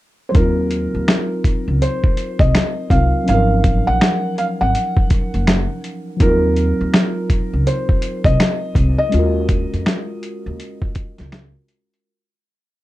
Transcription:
0.29 synth keys F#3, felt piano C5
0.34 upright bass D#2, synth keys C4 D#4, felt piano A#4, kick, closed hi-hat
0.39 synth keys F4 A#4
0.71 closed hi-hat
0.95 upright bass D#2
1.08 finger snap, snare, closed hi-hat
1.44 kick, closed hi-hat
1.68 upright bass C#2
1.82 felt piano C5, closed hi-hat
2.04 kick
2.17 closed hi-hat
2.39 upright bass C2, felt piano D#5, kick, closed hi-hat
2.55 finger snap, snare, closed hi-hat
2.89 upright bass C2, synth keys F#3 C4 D#4 F4, felt piano F5, kick, closed hi-hat
2.94 synth keys A#4
3.24 synth keys F#3 C#4, closed hi-hat
3.29 upright bass G#1, synth keys F3 D#4, felt piano F5
3.34 synth keys A#4
3.64 kick, closed hi-hat
3.87 upright bass A#1, felt piano F#5
4.01 finger snap, snare, closed hi-hat
4.38 felt piano F5, closed hi-hat
4.61 upright bass G#1, felt piano F#5
4.75 closed hi-hat
4.97 kick
5.10 kick, closed hi-hat
5.34 upright bass F#1, closed hi-hat
5.47 finger snap, snare, closed hi-hat
5.84 closed hi-hat
6.17 synth keys F3 C4, kick, closed hi-hat
6.21 upright bass D#2, synth keys F#3 D#4 F4, felt piano A#4
6.27 synth keys A#4
6.56 closed hi-hat
6.81 upright bass D#2
6.94 finger snap, snare, closed hi-hat
7.30 kick, closed hi-hat
7.53 upright bass C#2
7.67 felt piano C5, closed hi-hat
7.89 kick
8.02 closed hi-hat
8.24 upright bass C2, felt piano D#5, kick, closed hi-hat
8.40 finger snap, snare, closed hi-hat
8.75 upright bass C2, kick, closed hi-hat
8.98 felt piano D#5
9.09 synth keys G#3 C#4, closed hi-hat
9.14 upright bass D#2, synth keys F4 F#4
9.19 synth keys A#4
9.49 kick, closed hi-hat
9.73 upright bass F2, closed hi-hat
9.86 finger snap, snare, closed hi-hat
10.23 closed hi-hat
10.46 upright bass D#2
10.60 closed hi-hat
10.82 kick
10.95 kick, closed hi-hat
11.18 upright bass C#2, snare, closed hi-hat
11.32 finger snap, snare, closed hi-hat
11.68 closed hi-hat
11.94 closed hi-hat

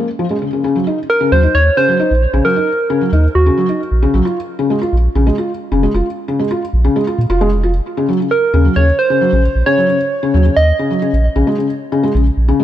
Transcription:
0.19 felt piano F3
0.30 felt piano G#3
0.42 felt piano C#3
0.53 felt piano C#3
0.64 felt piano C#3
0.76 felt piano F#3
0.87 felt piano D#4
1.10 soft synth lead A#4
1.21 felt piano C#3
1.32 sub bass D#2, felt piano F#3, soft synth lead C5
1.43 felt piano D#4
1.55 sub bass D#2, soft synth lead C#5
1.77 felt piano C#3, soft synth lead C5
1.88 felt piano F#3
2.00 felt piano D#4
2.11 sub bass A#1
2.33 sub bass A#1, felt piano C#3
2.45 felt piano F#3, soft synth lead A#4
2.56 felt piano D#4
2.90 felt piano C#3
3.01 felt piano F#3
3.12 sub bass D#2, felt piano D#4
3.35 sub bass D#2, soft synth lead F#4
3.46 felt piano C#3
3.58 felt piano F#3
3.69 felt piano D#4
3.91 sub bass A#1
4.03 felt piano C#3
4.14 sub bass A#1, felt piano F#3
4.25 felt piano F4
4.59 felt piano C#3
4.70 felt piano G#3
4.82 felt piano F4
4.93 sub bass A#1
5.15 sub bass A#1, felt piano C#3
5.27 felt piano G#3
5.38 felt piano F4
5.72 sub bass F1, felt piano C#3
5.83 felt piano G#3
5.94 sub bass F1, felt piano F4
6.28 felt piano C#3
6.39 felt piano G#3
6.51 felt piano F4
6.73 sub bass A#1
6.85 felt piano C#3
6.96 felt piano G#3
7.07 felt piano F4
7.18 sub bass A#2
7.30 sub bass F1, felt piano F4
7.41 felt piano G#3
7.63 felt piano F4
7.97 felt piano C#3
8.09 felt piano F#3
8.20 felt piano C#3
8.31 soft synth lead A#4
8.54 sub bass D#2, felt piano C#3
8.65 felt piano F#3
8.76 sub bass D#2, felt piano C#3, soft synth lead C#5
8.99 soft synth lead C5
9.10 felt piano C#3
9.21 felt piano F#3
9.33 sub bass A#1, felt piano C#3
9.55 sub bass A#1
9.66 felt piano C#3, soft synth lead C#5
9.78 felt piano F#3
9.89 felt piano C#3
10.23 felt piano C#3
10.34 sub bass D#2, felt piano F#3
10.45 felt piano C#3
10.56 sub bass D#2, soft synth lead D#5
10.79 felt piano C#3
10.91 felt piano F#3
11.02 felt piano C#3
11.13 sub bass A#1
11.36 sub bass A#1, felt piano C#3
11.47 felt piano G#3
11.58 felt piano C#3
11.92 felt piano C#3
12.03 felt piano G#3
12.15 sub bass A#1, felt piano C#3
12.37 sub bass A#1
12.48 felt piano C#3
12.60 felt piano G#3

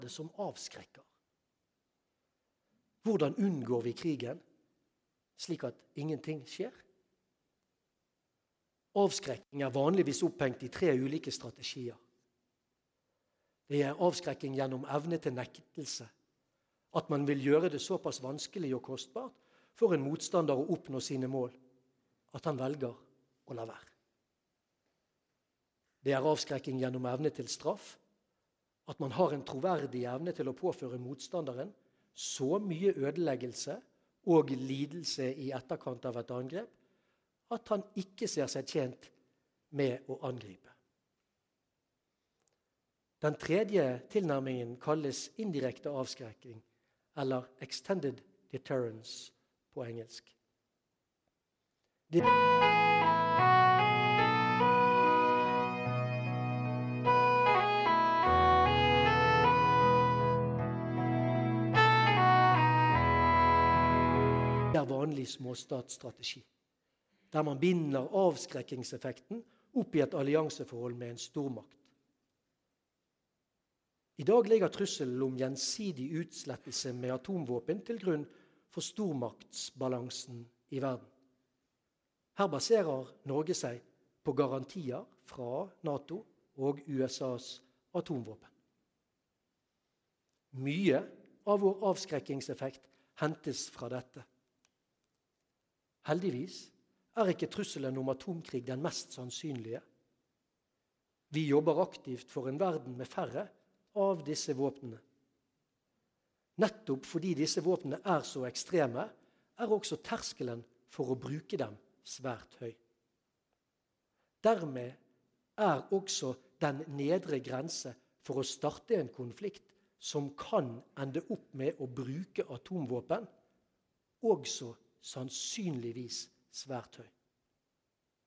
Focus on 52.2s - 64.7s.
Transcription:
Already playing: string section A2 E3 B3, harp A2 A3
52.20 harp E3, fiddle B4
52.58 harp B3, fiddle G#4
52.98 harp A3, fiddle E4
53.37 harp B2, string section B2 F#3 D#5, fiddle F#4
53.78 harp F#3, fiddle G#4
54.19 harp D#4, fiddle A4
54.60 harp F#3, fiddle B4
55.03 harp D#4
55.45 harp F#3
55.85 harp B2, string section A3
56.26 harp F#3
56.65 harp A3
57.05 harp F#3, fiddle B4
57.46 fiddle G#4, harp D#5
57.54 fiddle F#4
57.60 fiddle G#4
57.86 harp A3, fiddle E4
58.23 string section E2 C#3 B3, harp E2, fiddle F#4
58.65 harp B2, fiddle G#4
59.04 harp E3, fiddle A4
59.42 harp B2, fiddle B4
59.80 harp G#3
60.19 harp E3
60.57 string section B2 A3 E4, harp B2
60.97 harp F#3
61.35 harp E4
61.72 string section B2 D#4, harp B2, fiddle A4
62.07 fiddle G#4
62.12 harp F#3
62.16 fiddle F#4
62.51 harp B2
62.56 fiddle D#4
62.90 string section E2 G#3, harp E2
62.95 fiddle E4
63.33 harp B2
63.74 harp E3
64.15 harp B2
64.56 harp G#3

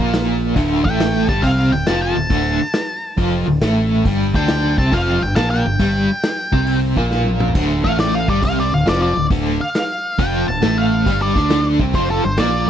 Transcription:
0.00 fingered electric bass A#1, overdriven electric guitar A#2 A#3
0.13 snare, open hi-hat
0.56 fingered electric bass D1, overdriven electric guitar D2 D3, kick, open hi-hat
0.85 fingered electric bass A1, overdriven electric guitar A2 A3, lead electric guitar G5, kick
1.00 snare, open hi-hat
1.29 fingered electric bass G1, overdriven electric guitar G2 G3, lead electric guitar A5, kick
1.43 fingered electric bass C2, overdriven electric guitar C3 C4, lead electric guitar F5, kick, open hi-hat
1.72 fingered electric bass D1, overdriven electric guitar D2, lead electric guitar G5
1.86 fingered electric bass F1, overdriven electric guitar F2 F3, lead electric guitar A5, snare, open hi-hat
2.02 lead electric guitar A5
2.16 fingered electric bass D1, overdriven electric guitar D2
2.30 fingered electric bass D1, overdriven electric guitar D2 D3, kick, open hi-hat
2.73 snare, open hi-hat
3.17 fingered electric bass F1, overdriven electric guitar F2 F3, kick, open hi-hat
3.48 fingered electric bass D1, overdriven electric guitar D2
3.61 fingered electric bass A1, overdriven electric guitar A2 A3, snare, open hi-hat
4.05 fingered electric bass G1, overdriven electric guitar G2 G3, kick, open hi-hat
4.34 fingered electric bass D2, overdriven electric guitar D3 D4, lead electric guitar G5, kick, snare
4.48 snare, open hi-hat
4.78 fingered electric bass C2, overdriven electric guitar C3 C4, lead electric guitar A5, kick
4.92 fingered electric bass F1, overdriven electric guitar F2 F3, lead electric guitar F5, kick, open hi-hat
5.20 fingered electric bass G1, overdriven electric guitar G2, lead electric guitar G5
5.35 fingered electric bass A#1, overdriven electric guitar A#2 A#3, lead electric guitar A5, snare, open hi-hat
5.50 lead electric guitar G5
5.65 fingered electric bass G1, overdriven electric guitar G2
5.79 fingered electric bass G1, overdriven electric guitar G2 G3, kick, open hi-hat
6.23 snare, open hi-hat
6.52 fingered electric bass C2, overdriven electric guitar C3 C4, kick
6.67 open hi-hat
6.97 fingered electric bass A#1, overdriven electric guitar A#2 A#3, kick
7.11 snare
7.25 high tom
7.40 mid tom
7.48 floor tom
7.55 fingered electric bass D1, overdriven electric guitar D2 D3, kick, open hi-hat, crash
7.84 fingered electric bass A1, overdriven electric guitar A2 A3, lead electric guitar F5, kick, snare
7.98 lead electric guitar D5, snare, open hi-hat
8.15 lead electric guitar F5
8.28 fingered electric bass G1, overdriven electric guitar G2 G3, lead electric guitar D5, kick
8.42 fingered electric bass C2, overdriven electric guitar C3 C4, lead electric guitar F5, kick, open hi-hat
8.60 lead electric guitar D5
8.71 fingered electric bass D1, overdriven electric guitar D2, lead electric guitar F5
8.86 fingered electric bass F1, overdriven electric guitar F2 F3, lead electric guitar D5, snare, open hi-hat
9.03 lead electric guitar D5
9.16 fingered electric bass D1, overdriven electric guitar D2
9.31 fingered electric bass D1, overdriven electric guitar D2 D3, kick, open hi-hat
9.61 lead electric guitar F5
9.75 lead electric guitar F5, snare, open hi-hat
10.19 fingered electric bass F1, overdriven electric guitar F2 F3, lead electric guitar G5, kick, open hi-hat
10.48 fingered electric bass D1, overdriven electric guitar D2, lead electric guitar A5
10.62 fingered electric bass A1, overdriven electric guitar A2 A3, snare, open hi-hat
10.78 lead electric guitar F5
11.06 fingered electric bass G1, overdriven electric guitar G2 G3, kick, open hi-hat
11.22 lead electric guitar D5
11.36 fingered electric bass D2, overdriven electric guitar D3 D4, kick, snare
11.50 snare, open hi-hat
11.80 fingered electric bass C2, overdriven electric guitar C3 C4, kick
11.94 fingered electric bass F1, overdriven electric guitar F2 F3, lead electric guitar C5, kick, open hi-hat
12.10 lead electric guitar A4
12.24 fingered electric bass G1, overdriven electric guitar G2, lead electric guitar C5
12.37 fingered electric bass A#1, overdriven electric guitar A#2 A#3, lead electric guitar D5, snare, open hi-hat

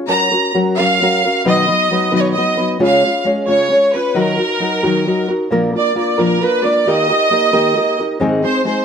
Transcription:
0.07 nylon-string guitar F#3 C#4 F#4 A#4, violin section A#5
0.31 nylon-string guitar C#4 F#4 A#4
0.54 nylon-string guitar F#3 C#4 F#4 A#4
0.77 nylon-string guitar F#3 C#4 F#4 A#4, violin section F5
1.01 nylon-string guitar F#3 C#4 F#4 A#4
1.25 nylon-string guitar C#4 F#4 A#4
1.45 nylon-string guitar B2 D#3 F#3 B3 D#4 B4, violin section D#5
1.67 nylon-string guitar F#3 B3 D#4 B4
1.91 nylon-string guitar F#3 B3 D#4 B4
2.12 nylon-string guitar B2 D#3 F#3 B3 D#4 B4
2.16 violin section D#5
2.20 violin section C#5
2.32 violin section D#5
2.37 nylon-string guitar F#3 B3 D#4 B4
2.57 nylon-string guitar F#3 B3 D#4 B4
2.79 nylon-string guitar C#3 G#3 C#4 F4 C#5
2.84 violin section F5
3.04 nylon-string guitar C#4 F4 C#5
3.25 nylon-string guitar G#3 C#4 F4 C#5
3.47 nylon-string guitar C#3 G#3 C#4 F4 C#5, violin section C#5
3.70 nylon-string guitar G#3 C#4 F4 C#5
3.94 nylon-string guitar C#4 F4 C#5, violin section B4
4.14 nylon-string guitar D#3 F#3 D#4 F#4 A#4, violin section A#4
4.38 nylon-string guitar D#4 F#4 A#4
4.60 nylon-string guitar F#3 D#4 F#4 A#4
4.83 nylon-string guitar D#3 F#3 D#4 F#4 A#4
5.07 nylon-string guitar F#3 D#4 F#4 A#4
5.28 nylon-string guitar D#4 F#4 A#4
5.51 nylon-string guitar A#2 F3 A#3 D4 F4 A#4
5.73 nylon-string guitar A#3 D4 F4 A#4
5.78 violin section D5
5.95 nylon-string guitar A#3 D4 F4 A#4, violin section D5
6.18 nylon-string guitar A#2 F3 A#3 D4 F4 A#4, violin section A#4
6.41 nylon-string guitar A#3 D4 F4 A#4, violin section B4
6.63 nylon-string guitar A#3 D4 F4 A#4, violin section D5
6.87 nylon-string guitar D#3 A#3 D#4 G4 A#4, violin section D#5
7.09 nylon-string guitar D#4 G4 A#4
7.31 nylon-string guitar A#3 D#4 G4 A#4
7.53 nylon-string guitar D#3 A#3 D#4 G4 A#4
7.76 nylon-string guitar A#3 D#4 G4 A#4
7.99 nylon-string guitar D#4 G4 A#4
8.20 nylon-string guitar G#2 D#3 G#3 C4 D#4 G#4
8.44 nylon-string guitar G#3 C4 D#4 G#4, violin section C5
8.65 nylon-string guitar G#3 C4 D#4 G#4, violin section C5

